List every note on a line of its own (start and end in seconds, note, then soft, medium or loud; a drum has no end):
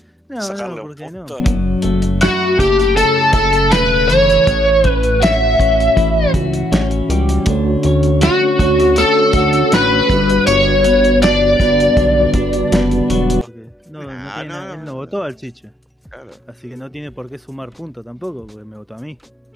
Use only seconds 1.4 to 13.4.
1.40 1.53 D3 medium
1.40 2.24 F#3 medium
1.40 1.53 B3 medium
1.40 1.53 D4 medium
1.44 1.76 F#1 loud
1.44 4.46 F#2 medium
1.44 kick loud
1.44 closed hi-hat medium
1.82 2.29 F#1 medium
1.82 2.57 A3 soft
1.82 closed hi-hat medium
2.02 closed hi-hat soft
2.21 3.33 E4 medium
2.21 2.60 F#4 medium
2.21 snare medium
2.21 closed hi-hat medium
2.57 3.04 F#1 loud
2.57 3.71 A3 medium
2.57 2.96 G4 medium
2.57 kick medium
2.57 closed hi-hat medium
2.80 closed hi-hat soft
2.96 4.54 C#3 medium
2.96 3.32 A4 medium
2.96 closed hi-hat medium
3.33 3.74 F#1 medium
3.33 5.20 E4 medium
3.33 3.72 A4 medium
3.33 kick medium
3.33 closed hi-hat medium
3.53 closed hi-hat soft
3.71 4.10 E1 medium
3.71 4.83 A3 medium
3.71 4.10 B4 medium
3.71 snare medium
3.71 closed hi-hat medium
4.08 4.39 G1 medium
4.08 5.23 E3 medium
4.08 4.89 C#5 medium
4.08 closed hi-hat soft
4.30 closed hi-hat soft
4.47 5.56 A1 loud
4.47 7.47 A2 medium
4.47 kick loud
4.47 closed hi-hat medium
4.84 5.59 C#4 medium
4.84 kick medium
4.84 closed hi-hat medium
4.89 5.24 B4 medium
5.03 closed hi-hat soft
5.20 6.34 F#4 medium
5.20 6.31 E5 medium
5.20 snare medium
5.20 closed hi-hat medium
5.59 5.89 A1 medium
5.59 6.72 C#4 medium
5.59 kick medium
5.59 closed hi-hat medium
5.80 closed hi-hat soft
5.96 6.27 A1 medium
5.96 7.47 E3 medium
5.96 kick medium
5.96 closed hi-hat medium
6.34 6.64 C#2 medium
6.34 8.22 F#4 medium
6.34 kick medium
6.34 closed hi-hat medium
6.54 closed hi-hat soft
6.72 7.02 A1 medium
6.72 7.85 C#4 medium
6.72 snare medium
6.72 closed hi-hat medium
6.91 closed hi-hat soft
7.09 7.39 C#2 medium
7.09 7.55 G3 medium
7.09 closed hi-hat medium
7.29 closed hi-hat soft
7.45 7.77 D2 loud
7.45 10.98 D3 medium
7.45 10.04 A3 medium
7.45 10.05 D4 medium
7.45 10.06 F#4 medium
7.45 kick loud
7.45 closed hi-hat medium
7.49 10.07 C#5 medium
7.83 8.29 D2 medium
7.83 8.59 C#4 medium
7.83 closed hi-hat medium
8.03 closed hi-hat soft
8.21 9.36 F#4 medium
8.21 9.00 F#4 medium
8.21 snare medium
8.21 closed hi-hat medium
8.59 9.04 D2 medium
8.59 9.72 C#4 medium
8.59 kick medium
8.59 closed hi-hat medium
8.80 closed hi-hat soft
8.96 10.17 A3 medium
8.96 9.75 A4 medium
8.96 closed hi-hat medium
9.33 9.64 D2 medium
9.33 10.52 F#4 medium
9.33 kick medium
9.33 closed hi-hat medium
9.53 closed hi-hat soft
9.72 10.02 A1 medium
9.72 10.18 C#4 medium
9.72 10.47 B4 medium
9.72 snare medium
9.72 closed hi-hat medium
10.07 10.40 G1 medium
10.07 10.48 G2 medium
10.07 13.41 G3 medium
10.07 13.41 D4 medium
10.07 13.41 F#4 medium
10.07 kick medium
10.07 closed hi-hat soft
10.12 13.41 B4 medium
10.29 closed hi-hat soft
10.47 11.56 G1 medium
10.47 13.41 G2 medium
10.47 11.18 C#5 medium
10.47 closed hi-hat medium
10.84 11.59 B3 medium
10.84 closed hi-hat medium
11.04 closed hi-hat soft
11.22 12.34 D4 medium
11.22 12.31 D5 medium
11.22 snare medium
11.22 closed hi-hat medium
11.60 11.90 G1 medium
11.60 12.72 B3 soft
11.60 kick medium
11.60 closed hi-hat medium
11.80 closed hi-hat soft
11.97 12.27 B1 loud
11.97 13.41 D3 medium
11.97 kick medium
11.97 closed hi-hat medium
12.34 12.64 G1 loud
12.34 13.41 D4 medium
12.34 kick medium
12.34 closed hi-hat medium
12.53 closed hi-hat soft
12.72 13.02 F#1 loud
12.72 13.41 B3 medium
12.72 snare medium
12.72 closed hi-hat medium
12.91 closed hi-hat soft
13.10 13.39 E1 medium
13.10 13.41 F#3 medium
13.10 closed hi-hat soft
13.30 closed hi-hat soft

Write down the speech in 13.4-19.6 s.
porque no, no tiene no, nada- no, él no votó al Chiche. Claro. Así que no tiene por qué sumar puntos tampoco, porque me votó a mí.